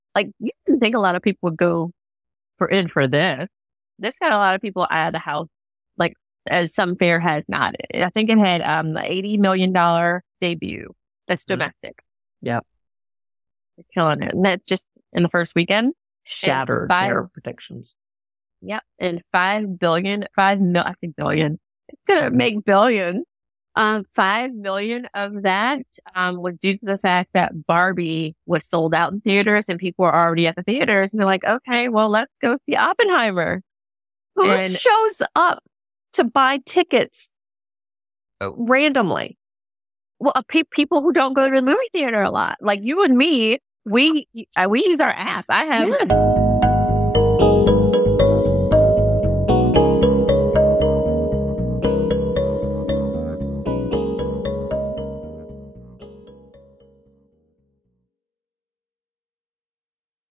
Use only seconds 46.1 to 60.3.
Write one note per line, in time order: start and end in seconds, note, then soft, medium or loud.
46.10 46.29 G#1 loud
46.10 47.35 F#3 medium
46.10 47.36 G#3 medium
46.10 47.36 B3 medium
46.10 47.36 D#4 medium
46.10 47.37 G#4 medium
46.10 46.61 F#5 loud
46.36 46.55 G#1 medium
46.62 46.81 G#1 loud
46.62 47.11 F#5 loud
46.88 47.07 G#1 loud
47.14 47.33 G#1 loud
47.14 47.51 A#4 loud
47.39 47.59 F#1 loud
47.39 49.44 F#3 medium
47.39 49.45 G#3 medium
47.39 49.45 B3 medium
47.39 49.45 D#4 medium
47.39 49.45 G#4 medium
47.66 47.85 G#1 loud
47.66 47.92 B4 loud
47.93 48.20 B4 medium
48.05 48.15 G#1 medium
48.19 48.37 G#1 loud
48.19 48.73 C#5 loud
48.45 48.63 F#1 medium
48.71 48.89 G#1 loud
48.71 49.46 D#5 medium
48.97 49.15 G#1 loud
49.23 49.42 F#1 loud
49.48 49.68 B1 medium
49.48 49.75 F#3 medium
49.48 49.73 G#3 medium
49.48 49.75 B3 medium
49.48 49.74 D#4 medium
49.48 49.75 F#4 medium
49.74 49.94 C#2 loud
49.74 51.79 F3 medium
49.74 51.79 G#3 medium
49.74 51.80 C#4 medium
49.74 51.80 D#4 medium
49.74 51.80 G#4 medium
49.74 50.02 A#4 medium
50.01 50.20 C#2 loud
50.01 50.29 B4 medium
50.28 50.46 C#2 loud
50.28 50.55 C#5 loud
50.53 50.72 C#2 loud
50.53 50.81 D#5 loud
50.79 50.98 C#2 medium
50.79 51.55 A#4 medium
51.05 51.24 D#2 medium
51.32 51.50 C#2 loud
51.58 51.76 B1 medium
51.82 52.02 C#2 loud
51.82 53.62 F3 medium
51.82 53.62 G#3 medium
51.82 53.62 C#4 medium
51.82 53.63 D#4 medium
51.82 52.11 A#4 loud
51.82 53.63 B4 medium
52.10 52.28 C#2 loud
52.10 52.22 B4 loud
52.35 52.54 C#2 loud
52.35 52.88 C#5 loud
52.62 52.81 C#2 loud
52.88 53.07 C#2 loud
52.88 53.63 C#5 medium
53.14 53.32 D#2 medium
53.40 53.59 C#2 medium
53.65 53.85 B1 medium
53.65 53.92 F3 medium
53.65 53.90 G#3 medium
53.65 53.92 C#4 medium
53.65 53.92 D#4 medium
53.65 53.93 B4 medium
53.91 54.11 C#2 loud
53.91 55.96 F#3 medium
53.91 55.97 G#3 medium
53.91 55.97 A#3 medium
53.91 55.97 C#4 medium
53.91 55.97 G#4 medium
53.91 54.19 A#4 medium
54.18 54.37 C#2 loud
54.18 54.45 B4 medium
54.44 54.63 C#2 loud
54.44 54.72 C#5 loud
54.71 54.89 C#2 loud
54.71 54.98 D#5 loud
54.97 55.15 C#2 loud
54.97 55.71 A#4 medium
55.23 55.41 D#2 medium
55.49 55.68 C#2 loud
55.75 55.94 B1 medium
55.99 56.20 C#2 loud
55.99 58.05 F#3 medium
55.99 58.05 G#3 medium
55.99 58.06 A#3 medium
55.99 58.06 C#4 medium
55.99 58.06 G#4 medium
55.99 56.28 A#4 loud
56.27 56.46 C#2 loud
56.27 56.54 B4 loud
56.54 56.72 C#2 loud
56.54 56.80 C#5 loud
56.80 56.98 C#2 medium
56.80 57.54 A#4 medium
57.05 57.24 C#2 loud
57.32 57.50 D#2 medium
57.58 57.76 C#2 medium
57.84 58.03 B1 medium